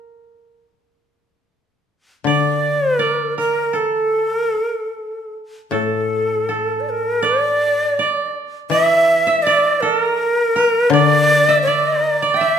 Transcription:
Already playing: koto A#4
2.24 koto D3 D5, shakuhachi D5
2.99 shakuhachi A#4, koto D5
3.38 koto A#4, shakuhachi A#4
3.73 koto A4, shakuhachi A4
4.30 koto A#4, shakuhachi A#4
4.42 koto A4, shakuhachi A4
4.61 koto A#4
4.66 shakuhachi A#4
4.73 koto A4
4.78 shakuhachi A4
5.71 koto A2 A4, shakuhachi A4
6.49 koto A4
6.80 shakuhachi D5
6.89 shakuhachi A#4
7.22 koto D5, shakuhachi D5
7.99 koto D5
8.70 koto E3 E5, shakuhachi E5
9.27 koto E5
9.42 shakuhachi D5
9.47 koto D5
9.81 koto A4, shakuhachi A#4
9.98 koto A#4
10.56 koto A#4
10.90 koto D3 D5, shakuhachi D5
11.48 koto E5
11.62 shakuhachi D5
11.67 koto D5
12.02 koto A#4
12.22 koto D5
12.34 shakuhachi E5, koto G5
12.41 koto E5

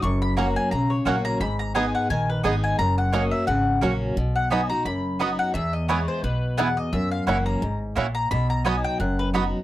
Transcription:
0.02 upright bass F#1, steel-string acoustic guitar F#2, mandolin C#6
0.22 mandolin B5
0.37 steel-string acoustic guitar F#3 A#3 C#4 F#4, mandolin A#3 F#4 C#5 F#5 A#5, five-string banjo C#4 F#4
0.56 mandolin G#5
0.71 upright bass B1, steel-string acoustic guitar C#3, mandolin A#5
0.90 mandolin C#5
1.05 upright bass A#1, steel-string acoustic guitar F#3 A#3 C#4 F#4, mandolin A#3 F#4 C#5 F#5, five-string banjo C#4 F#4
1.25 mandolin A#5
1.40 upright bass G#1, steel-string acoustic guitar G#2, mandolin B5
1.59 mandolin A#5
1.75 steel-string acoustic guitar G#3 B3 D#4 G#4, mandolin B3 G#4 D#5 G#5, five-string banjo B3 D#4 G#4
1.95 mandolin F#5
2.10 upright bass A#1, steel-string acoustic guitar D#3, mandolin G#5
2.30 mandolin B4
2.43 upright bass G#1, steel-string acoustic guitar G#3 B3 D#4 G#4, mandolin B3 G#4 D#5 G#5, five-string banjo B3 D#4 G#4
2.64 mandolin G#5
2.79 upright bass F#1, steel-string acoustic guitar F#2, mandolin A#5
2.98 mandolin F#5
3.12 steel-string acoustic guitar F#3 A#3 C#4 F#4, mandolin A#3 F#4 C#5 D#5 F#5, five-string banjo C#4 F#4
3.31 mandolin E5
3.47 upright bass G#1, steel-string acoustic guitar C#3, mandolin F#5
3.81 upright bass A#1, steel-string acoustic guitar F#3 A#3 C#4 F#4, mandolin A#3 F#4 C#5 F#5, five-string banjo C#4 F#4
4.17 upright bass B1, steel-string acoustic guitar B2
4.36 mandolin F#5
4.50 steel-string acoustic guitar F#3 B3 D#4 F#4, mandolin B3 F#4 D#5 G#5 B5, five-string banjo B3 D#4 F#4
4.70 steel-string acoustic guitar D#4 F#4, mandolin A#5
4.85 upright bass F#1, steel-string acoustic guitar F#2, mandolin B5
5.19 steel-string acoustic guitar F#3 B3 D#4 F#4, mandolin B3 F#4 D#5 B5, five-string banjo B3 D#4 F#4
5.39 mandolin F#5
5.54 upright bass E2, steel-string acoustic guitar E2, mandolin E5
5.73 mandolin D#5
5.88 steel-string acoustic guitar E3 G#3 B3 E4, mandolin B3 E4 B4 C#5 G#5, five-string banjo B3 E4 G#4
6.08 mandolin C5
6.23 upright bass B1, steel-string acoustic guitar B2, mandolin B4
6.57 steel-string acoustic guitar E2, mandolin B3 E4 B4 F#5 G#5, five-string banjo B3 E4 G#4
6.77 mandolin D#5
6.93 upright bass F#2, steel-string acoustic guitar F#2, mandolin E5
7.11 mandolin F5
7.27 upright bass F#1, steel-string acoustic guitar E3 A#3 C#4 F#4, mandolin A#3 E4 C#5 F#5, five-string banjo C#4 E4 F#4
7.46 mandolin A#5
7.62 upright bass G#1, steel-string acoustic guitar G#2
7.96 upright bass A#1, steel-string acoustic guitar A#2, mandolin A#3 E4 C#5 F#5, five-string banjo C#4 E4 F#4
8.15 mandolin A#5
8.31 upright bass B1, steel-string acoustic guitar B2, mandolin B5
8.50 mandolin A#5
8.65 steel-string acoustic guitar F#3 B3 D#4 F#4, mandolin B3 F#4 D#5 G#5 B5, five-string banjo B3 D#4 F#4
8.84 mandolin G5
9.00 upright bass F#1, steel-string acoustic guitar F#2, mandolin F#5
9.19 mandolin B4
9.33 steel-string acoustic guitar F#3 B3 D#4 F#4, mandolin B3 F#4 D#5 B5, five-string banjo B3 D#4 F#4

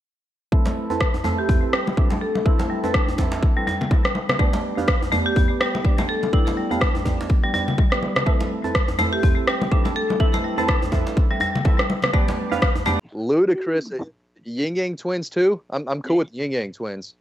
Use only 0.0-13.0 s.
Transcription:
0.52 marimba A3, synth keys C4 E4 A4 B4 E5, kick
0.66 djembe slap, muted conga, high conga
0.90 synth keys C4 E4 A4 B4 A5, djembe tone
1.01 kick, cross-stick, muted conga
1.14 djembe tone
1.24 marimba A3, synth keys C4 E4 A4 B4 E5, muted conga, djembe slap, djembe bass
1.39 marimba G4
1.49 marimba C4, kick, muted conga, djembe bass
1.63 synth keys C4 E4 A4 B4 E5
1.73 marimba G3, cross-stick
1.87 muted conga, high conga
1.97 synth keys C4 E4 A4 B4 E5, marimba D4, kick
2.10 marimba A3, djembe slap, muted conga, high conga
2.21 marimba A4
2.35 muted conga, high conga
2.46 synth keys C4 E4 A4 B4 E5, marimba E4, kick
2.59 marimba A3, djembe slap, muted conga, high conga
2.70 marimba G3
2.84 marimba A3, synth keys C4 E4 A4 B4 A5, djembe tone
2.94 marimba D4, kick, cross-stick, muted conga
3.08 djembe tone
3.18 synth keys C4 E4 A4 B4 E5, kick, muted conga, djembe slap, djembe bass
3.32 djembe slap
3.43 kick, muted conga
3.56 marimba G3, synth keys C4 E4 A4 B4 E5
3.67 marimba G3, djembe tone
3.81 muted conga, low conga
3.91 synth keys C4 E4 A4 B4 E5, kick, high conga
4.05 cross-stick, muted conga
4.15 high conga
4.29 cross-stick, muted conga, low conga
4.39 marimba A3, synth keys B3 D4 G4 B4 D5, kick
4.53 djembe slap, muted conga, high conga
4.77 synth keys B3 D4 G4 B4 F5, djembe tone
4.88 kick, cross-stick, muted conga
5.02 djembe tone
5.12 marimba A3, synth keys B3 D4 G4 B4 D5, djembe slap, muted conga, djembe bass
5.26 marimba G4
5.36 marimba B3, kick, muted conga, djembe bass
5.50 synth keys B3 D4 G4 B4 D5
5.60 marimba G3, cross-stick
5.75 muted conga, high conga
5.84 synth keys B3 D4 G4 B4 D5, marimba D4, kick
5.98 marimba A3, djembe slap, muted conga, high conga
6.09 marimba A4
6.23 muted conga, high conga
6.33 synth keys B3 D4 G4 B4 D5, marimba E4, kick
6.47 marimba A3, muted conga, djembe slap, high conga
6.57 marimba G3
6.71 marimba A3, synth keys B3 D4 G4 B4 F5, djembe tone
6.81 marimba D4, kick, cross-stick, muted conga
6.95 djembe tone
7.05 synth keys B3 D4 G4 B4 D5, kick, djembe slap, muted conga, djembe bass
7.21 djembe slap
7.30 kick, muted conga
7.43 marimba G3, synth keys B3 D4 G4 B4 D5
7.54 marimba G3, synth keys B3 D4 G4 B4 D5, djembe tone
7.68 muted conga, low conga
7.78 kick, high conga
7.92 synth keys B3 D4 G4 B4 D5, cross-stick, muted conga
8.02 synth keys B3 D4 G4 B4 D5, high conga
8.16 cross-stick, muted conga, low conga
8.26 marimba A3, synth keys C4 E4 A4 B4 E5, kick
8.41 djembe slap, muted conga, high conga
8.64 synth keys C4 E4 A4 B4 A5, djembe tone
8.75 kick, cross-stick, muted conga
8.88 djembe tone
8.99 marimba A3, synth keys C4 E4 A4 B4 E5, djembe slap, muted conga, djembe bass
9.13 marimba G4
9.23 marimba C4, kick, muted conga, djembe bass
9.37 synth keys C4 E4 A4 B4 E5
9.47 marimba G3, cross-stick
9.62 muted conga, high conga
9.71 synth keys C4 E4 A4 B4 E5, marimba D4, kick
9.85 marimba A3, djembe slap, muted conga, high conga
9.96 marimba A4
10.10 muted conga, high conga
10.20 synth keys C4 E4 A4 B4 E5, marimba E4, kick
10.34 marimba A3, muted conga, djembe slap, high conga
10.44 marimba G3
10.58 marimba A3, synth keys C4 E4 A4 B4 A5, djembe tone
10.68 marimba D4, kick, cross-stick, muted conga
10.82 djembe tone
10.92 synth keys C4 E4 A4 B4 E5, kick, djembe slap, muted conga, djembe bass
11.07 djembe slap
11.17 kick, muted conga
11.30 marimba G3, synth keys C4 E4 A4 B4 E5
11.40 marimba G3, djembe tone
11.55 muted conga, low conga
11.65 synth keys C4 E4 A4 B4 E5, kick, high conga
11.79 cross-stick, muted conga
11.90 high conga
12.02 cross-stick, muted conga, low conga
12.13 marimba A3, synth keys B3 D4 G4 B4 D5, kick
12.28 muted conga, djembe slap, high conga
12.51 synth keys B3 D4 G4 B4 F5, djembe tone
12.62 kick, cross-stick, muted conga
12.76 djembe tone
12.86 marimba A3, synth keys B3 D4 G4 B4 D5, djembe slap, muted conga, djembe bass

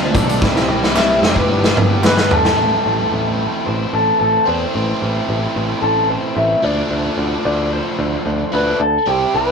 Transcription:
Already playing: picked electric bass D2, string machine D3 C4 F4, overdriven electric guitar F3, clean electric guitar C5
0.00 muted overdriven electric guitar stroke
0.13 picked electric bass B1, overdriven electric guitar F3 A3 D4 A4, clean electric guitar D5, kick, closed hi-hat
0.27 overdriven electric guitar A3 D4 A4, closed hi-hat
0.40 picked electric bass C2, overdriven electric guitar E3 C4 E4 G4, string machine E3, kick, snare
0.45 string machine G4
0.56 snare
0.68 picked electric bass C2, overdriven electric guitar E3 C4 E4 G4
0.83 snare
0.94 picked electric bass C2, overdriven electric guitar E3 C4 E4 G4, clean electric guitar E5, snare, clap
1.07 overdriven electric guitar C4 E4 G4
1.20 picked electric bass F1, overdriven electric guitar E3 C4 E4 G4, clean electric guitar B4, snare
1.35 overdriven electric guitar C4 E4 G4, kick
1.49 picked electric bass G1, overdriven electric guitar B3 D4 G4, string machine B3
1.62 overdriven electric guitar D4 G4, snare
1.75 picked electric bass G1, overdriven electric guitar B3 D4 G4, mid tom
2.02 picked electric bass G1, overdriven electric guitar B3 D4 G4, clean electric guitar B4, snare, clap
2.17 muted overdriven electric guitar stroke, snare
2.30 overdriven electric guitar B3 D4 G4, clean electric guitar A4, floor tom
2.42 overdriven electric guitar D4 G4, snare
2.54 overdriven electric guitar E3 A3 C4
2.59 picked electric bass A1
2.86 picked electric bass A1
3.12 picked electric bass A1
3.66 picked electric bass A1, clean electric guitar C5
3.93 picked electric bass A1, clean electric guitar A4
4.20 picked electric bass A1, clean electric guitar A4
4.45 picked electric bass E2, overdriven electric guitar E3 A3 C4, clean electric guitar C5
4.73 picked electric bass A1, overdriven electric guitar E3 A3 C4
5.02 picked electric bass A1
5.29 picked electric bass A1
5.56 picked electric bass A1
5.81 picked electric bass A1, clean electric guitar A4
6.09 clean electric guitar C5
6.36 picked electric bass A1, clean electric guitar E5
6.62 picked electric bass D2, overdriven electric guitar F3 A3 D4, clean electric guitar D5
6.91 picked electric bass D2
7.18 picked electric bass D2
7.45 picked electric bass D2, clean electric guitar D5
7.73 clean electric guitar C5
7.99 picked electric bass D2
8.26 picked electric bass D2
8.52 picked electric bass D2, overdriven electric guitar F3 A3 D4, clean electric guitar B4
8.80 picked electric bass D2, clean electric guitar A4
9.06 picked electric bass C2, overdriven electric guitar G3 C4 E4 G4, clean electric guitar G4
9.34 picked electric bass C2, clean electric guitar B4

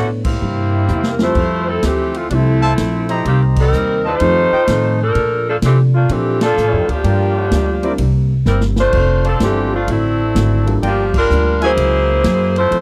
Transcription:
Already playing: upright bass A2, hollow-body jazz guitar B3 D4 A4 C#5
0.25 saxophone section G3 A#3 C4 E4, kick, crash
0.41 upright bass G2, hollow-body jazz guitar C3 A#3 E4 G4
0.88 upright bass E2, hollow-body jazz guitar C3 A#3 E4 G4, hi-hat pedal
1.03 snare
1.11 saxophone section A#4
1.19 grand piano F3 G3 A3 C4 E5, saxophone section A3 E4 F4 C5, snare
1.35 upright bass F2, hollow-body jazz guitar F3 A3 C4 E4, kick, crash
1.68 saxophone section F3 C4 E4 A4
1.83 upright bass D2, saxophone section E3 A3 C4 G4, hollow-body jazz guitar F3 A3 C4 E4, kick, snare, hi-hat pedal, ride
2.14 saxophone section E3 A3 C4 F4, ride
2.29 upright bass C2, hollow-body jazz guitar F3 A3 C4 E4, grand piano F3 G3 A3 C4 E4, saxophone section D4, kick, ride
2.33 saxophone section F3 A3 C4 E4
2.62 trumpet section F4 C5 E5 A5
2.77 upright bass A#1, hollow-body jazz guitar F3 A3 C4 E4, kick, snare, hi-hat pedal, ride
3.09 trumpet section G4 C5 D#5 A#5, ride
3.25 upright bass C2, hollow-body jazz guitar C3 G3 A#3 D#4, saxophone section D#3 A#3 C4 G4, kick, ride
3.56 saxophone section G3 C4 D#4 A#4, kick, crash
3.72 upright bass D#2, hollow-body jazz guitar C3 G3 A#3 D#4, hi-hat pedal
4.04 saxophone section A3 D#4 F4 C5, trumpet section F4 C5 D#5 A5
4.20 hollow-body jazz guitar F2 D#3 A3 C4, upright bass F2, grand piano F3 A3 C4 D#4 G4, kick, ride
4.52 trumpet section F4 C5 D#5 G5, muted upright bass stroke
4.67 hollow-body jazz guitar F2 D#3 A3 C4, upright bass A2, kick, snare, hi-hat pedal, ride
5.02 saxophone section F3 D4 A4 A#4
5.14 hollow-body jazz guitar A#2 F3 A3 D4, upright bass A#2, kick, ride
5.49 saxophone section F3 A#3 D4 A4
5.62 hollow-body jazz guitar A#2 F3 A3 D4, upright bass C3, saxophone section E3 A3 C4 G4, kick, snare, hi-hat pedal, ride
5.95 saxophone section A3 A#3 D4 F4
6.09 upright bass A#2, hollow-body jazz guitar A#2 F3 A3 D4, saxophone section E3 A3 C4 G4, grand piano F3 A#3 C4 D4 A4, kick, ride
6.41 saxophone section F3 A#3 D4 A4, trumpet section F4 A4 D5 A5, snare, ride
6.57 upright bass A2, hollow-body jazz guitar A#2 F3 A3 D4, hi-hat pedal
6.73 upright bass F2
6.88 upright bass D2, saxophone section F3 A#3 D4 G4, ride
7.04 upright bass G2, hollow-body jazz guitar G2 F3 A#3 D4, grand piano G3 A#3 D4 F4 A4, trumpet section F4 A#4 D5 G5, kick, ride
7.51 upright bass D2, hollow-body jazz guitar G2 F3 A#3 D4, kick, snare, hi-hat pedal, ride
7.83 grand piano G3 C4 D4 E4 A#4, trumpet section E4 A#4 C5 D5, ride
7.98 upright bass C2, hollow-body jazz guitar C3 G3 A#3 E4, kick, ride
8.45 upright bass G1, hollow-body jazz guitar C3 G3 A#3 E4, saxophone section G3 C4 E4 A#4, snare, hi-hat pedal
8.61 snare
8.76 saxophone section A3 D4 F4 C5, snare
8.93 upright bass F1, hollow-body jazz guitar F3 C4 D4 A4, kick, crash
9.24 saxophone section F3 C4 D4 A4, trumpet section F4 C5 D5 A5, ride
9.40 upright bass G1, saxophone section E3 A3 C4 G4, hollow-body jazz guitar F3 C4 D4 A4, grand piano G3 C4 D4 F4 A4, kick, snare, hi-hat pedal, ride
9.74 saxophone section A3 C4 D4 F4
9.88 upright bass A1, hollow-body jazz guitar D3 A3 C4 F#4, saxophone section A3 C4 D4 E4, kick, ride
10.35 upright bass G#1, hollow-body jazz guitar D3 A3 C4 F#4, kick, snare, hi-hat pedal, ride
10.66 grand piano G3 A#3 D4 F4 A4, ride
10.82 upright bass G1, hollow-body jazz guitar G2 F3 A#3 D4, saxophone section F3 A#3, trumpet section F4 A#4 D5 G5, kick, ride
10.86 saxophone section D4 G4
11.14 saxophone section G3 D4 F4 A#4, kick, crash
11.30 upright bass D2, hollow-body jazz guitar G2 F3 A#3 D4, hi-hat pedal
11.61 grand piano F#3 A#3 C#4 E4 G#4, saxophone section A#3 E4 G#4 C5, trumpet section F#4 A#4 E5 G#5, ride
11.77 upright bass C#2, hollow-body jazz guitar F#3 A#3 E4 G#4, kick, ride
12.24 upright bass F#2, hollow-body jazz guitar F#3 A#3 E4 G#4, kick, snare, hi-hat pedal, ride
12.56 saxophone section A3 E4 F4 C5, ride
12.71 upright bass F2, hollow-body jazz guitar F3 A3 C4 E4, kick, ride

